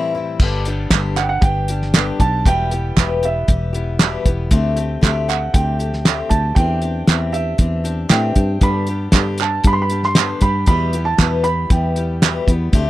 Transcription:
Already playing: A2 E3 G3 A3 C4 E4 G4
0.15 G3 C4 E4
0.40 G1 G2 D3 G3 B3 D4 G4, kick, crash
0.65 B3 D4 G4, closed hi-hat
0.69 G3
0.90 G1 G2 D3 G3 B3 D4, kick, snare, clap, closed hi-hat
0.95 G4
1.16 G3 B3 D4 G4 F#5, snare, clap, closed hi-hat
1.22 G5
1.29 F#5
1.41 G1 G3 B3 D4 G4 G5, kick, closed hi-hat
1.68 G3 B3 D4 G4, closed hi-hat
1.82 snare
1.94 G2 D3 G3 B3 D4 G4, snare, clap, closed hi-hat
2.20 B1 G3 B3 D4 G4 A5, kick, closed hi-hat
2.45 E1 E2 B2 E3 G3 B3 G4 G5, kick, closed hi-hat
2.71 E3 G3 B3 G4, closed hi-hat
2.97 E1 E2 B2 E3 G3 B3 G4, kick, snare, clap, closed hi-hat
3.23 E3 G3 B3 G4 E5, closed hi-hat
3.48 E1 E3 G3 B3 G4, kick, closed hi-hat
3.73 E3 G3 B3 G4, closed hi-hat
3.99 E2 B2 E3 G3 B3 G4, snare, clap, closed hi-hat
4.25 E1 E3 G3 B3 G4, kick, closed hi-hat
4.51 D2 D3 A3 C4 G4, kick, closed hi-hat
4.76 A3 C4 G4, closed hi-hat
5.01 D2 D3 A3 C4 G4, kick, snare, clap, closed hi-hat
5.28 A3 C4 G4 F#5, clap, closed hi-hat
5.54 D2 D3 A3 C4 G4 G5, kick, closed hi-hat
5.79 A3 C4 G4, closed hi-hat
5.93 snare
6.05 D3 A3 C4 G4, snare, clap, closed hi-hat
6.29 D2 A3 C4 G4 A5, kick, closed hi-hat
6.55 E2 E3 C4 D4 G4 G5, kick, closed hi-hat
6.82 C4 D4 G4, closed hi-hat
7.07 E2 E3 C4 D4 G4, snare, clap, closed hi-hat
7.32 C4 D4 G4 E5, closed hi-hat
7.58 E2 E3 C4 D4 G4, kick, closed hi-hat
7.84 C4 D4 G4, closed hi-hat
8.09 A2 E3 C4 D4 G4 G5, snare, clap, closed hi-hat
8.35 G2 C4 D4 G4, kick, closed hi-hat
8.61 G2 D3 G3 B3 D4 G4 B5, kick, closed hi-hat
8.87 B3 D4 G4, closed hi-hat
8.91 G3
9.12 G2 D3 G3 B3 D4 G4, kick, snare, clap, closed hi-hat
9.38 D4 G4 A5, clap, closed hi-hat
9.42 G3 B3
9.64 G2 G3 B3 D4 B5, kick, closed hi-hat
9.68 G4
9.73 C6
9.82 B5
9.90 G3 B3 D4 G4, closed hi-hat
10.03 C6, snare
10.15 G2 D3 G3 B3 D4 G4, snare, clap, closed hi-hat
10.41 G2 B3 D4 G4 B5, kick, closed hi-hat
10.45 G3
10.66 E2 B2 E3 G3 B3 G4 B5, kick, closed hi-hat
10.93 E3 G3 B3 G4, closed hi-hat
11.05 A5
11.18 E2 B2 E3 G3 B3 G4, kick, snare, clap, closed hi-hat
11.44 G3 B3 G4 B5, closed hi-hat
11.70 E2 E3 G3 B3 G4 G5, kick, closed hi-hat
11.96 E3 G3 B3 G4, closed hi-hat
12.22 E2 B2 E3 G3 B3 G4, snare, clap, closed hi-hat
12.47 E2 E3 G3 B3 G4, kick, closed hi-hat
12.73 D2 D3 A3 C4 G4, kick, closed hi-hat

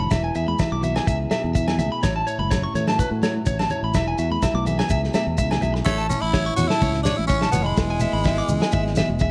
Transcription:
Already playing: D3 E3 E4 F#4
0.10 E1 E3 E5, kick, snare, low agogo, shekere
0.24 G#5
0.35 E2 G#4 E5, shekere
0.48 B5, high conga
0.59 E4 E5, kick, snare, low conga, low agogo, shekere
0.72 B1 D6
0.81 B3 F#4 E5, low conga, shekere
0.95 G#4 G#5, snare, low agogo
1.07 C#2 G#4 E5, kick, shekere
1.31 B2 G#4 E5, snare, high conga, low agogo, shekere
1.44 E2
1.55 E4 E5, kick, shekere
1.68 G#5, snare, low agogo
1.79 C#2 G#4 E5, high conga, low conga, shekere
1.92 B5
2.02 A1 A2 C#5, kick, snare, low agogo, shekere
2.16 A5
2.27 E4 C#5, shekere
2.38 F#1 B5, high conga
2.51 C#4 C#5, kick, snare, low conga, low agogo, shekere
2.64 C#6
2.73 A2 E3 E4 C#5, low conga, shekere
2.88 A5, snare, low agogo
2.98 F#4 B4, kick, shekere
3.11 A2
3.21 A2 E4 C#5, snare, high conga, low agogo, shekere
3.46 A1 C#4 C#5, kick, shekere
3.59 A5, snare, low agogo
3.70 E4 C#5, low conga, shekere
3.83 A1 B5
3.93 E1 E3 E5, kick, snare, low agogo, shekere
4.08 G#5
4.18 E2 F#4 E5, shekere
4.30 G#4 B5, high conga
4.42 E4 E5, kick, snare, low conga, low agogo, shekere
4.54 B1 D6, high conga
4.65 B3 G#4 E5, low conga, shekere
4.79 G#5, snare, low agogo
4.89 C#2 G#4 E5, kick, shekere
5.04 snare
5.14 B2 G#4 E5, snare, high conga, low agogo, shekere
5.27 E2
5.38 C#2 E4 E5, kick, shekere
5.51 G#5, snare, high conga, low agogo
5.62 B1 G#4 E5, high conga, low conga, shekere
5.74 muted clean electric guitar stroke, snare
5.85 A1 A2 A3 C#5, kick, snare, shekere
5.98 A5, snare
6.09 C#4 E4, high conga, shekere
6.21 A1 E4 B5
6.33 E3 C#4 C#5, kick, snare, shekere
6.46 C#6
6.56 E2 F#4 C#5, muted clean electric guitar stroke, low conga, shekere
6.68 E4 A5, snare, shekere
6.81 C#2 C#4 C#5, kick, high conga, shekere
6.94 snare
7.03 A2 D4 E4 C#5, snare, low conga, shekere
7.16 A1 E4, high conga
7.27 C#3 C#4 C#5, kick, shekere
7.42 A5, snare
7.51 F1 B3 C#5, high conga, low conga, shekere
7.63 G#3 B5
7.77 E1 E3 B3 E4 G#4, muted clean electric guitar stroke, kick, snare, shekere
7.90 G#5
8.00 G#4 E5, high conga, shekere
8.13 G#1 B5
8.24 B3 E4 E5, kick, snare, shekere
8.38 D6
8.48 C#2 G#4, low conga, shekere
8.60 G#5, snare, shekere
8.72 G#1 G#4 E5, kick, high conga, shekere
8.86 snare
8.95 B2 G#4 E5, snare, low conga, shekere
9.09 E1, high conga
9.19 G#4 E5, kick, shekere

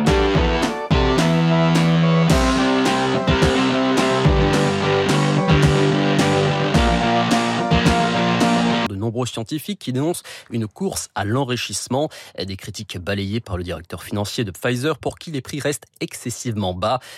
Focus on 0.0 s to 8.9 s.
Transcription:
0.05 G3 D4 F#4 G4 A4 D5, kick, snare, open hi-hat
0.34 E3 B3 E4 F#4 A4 B4, kick
0.62 F#4, muted distorted electric guitar stroke, snare, open hi-hat
0.67 A4 D5
0.91 C4 F#4 G4 A4 C5 D5, kick
1.17 E3 B3 E4, snare, open hi-hat
1.21 B4 E5
1.50 E4 B4 E5
1.75 E4 B4 D5, snare, open hi-hat
2.02 E4 B4 C#5
2.28 C3 G3 C4 G4 C5 E5, kick, snare, crash
2.42 G3 C4
2.56 C3 G3 C4 G4 C5 D5
2.84 C3 G3 G4 C5 G5, snare, crash
2.89 C4
3.11 G4 C5 E5, muted distorted electric guitar stroke
3.28 G3 C4, kick
3.41 G4 C5 F#5, kick, snare, crash
3.56 G3 C4
3.69 C3 G3 C4 G4
3.73 C5 E5
3.96 C3 G3 C4 G4 C5, snare, crash
4.01 E5
4.10 G3 C4
4.24 G2 D3 G3 G4 B4 D5, kick
4.39 D3 G3
4.52 G2 D3 G3, snare, crash
4.66 D3 G3
4.81 G2 D3 G3 G4 B4 D5
5.06 G2 D3 G3, snare, crash
5.11 G4 B4 C#5
5.36 G4 B4 C#5, muted distorted electric guitar stroke
5.48 D3 G3, kick
5.62 G4, kick, snare, crash
5.67 B4 D5
5.76 D3 G3
5.90 G2 D3 G3
5.95 G4 B4 D5
6.18 G2 D3 G3 G4 B4 D5, snare, crash
6.33 D3 G3
6.46 G2 D3 G4 B4 D5
6.51 G3
6.60 D3 G3
6.74 A#2 F3 A#3 F4 A#4 D5, kick, snare, crash
6.87 F3 A#3
7.01 A#2 F3 F4 A#4 D5
7.05 A#3
7.29 A#2 F3 A#3 F4, snare, crash
7.33 A#4 D5
7.58 F4 A#4 D5, muted distorted electric guitar stroke
7.71 F3 A#3, kick
7.85 F4 A#4, kick, snare, crash
7.89 F5
8.00 F3 A#3
8.12 A#2 F3 F4 A#4 D5
8.17 A#3
8.40 A#2 F3 F4 A#4 D5, snare, crash
8.44 A#3
8.56 F3 A#3
8.65 F4 A#4 D5
8.70 A#2 F3 A#3

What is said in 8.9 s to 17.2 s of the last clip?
de nombreux scientifiques qui dénoncent une course à l'enrichissement. Des critiques balayées par le directeur financier de Pfizer pour qui les prix restent excessivement bas.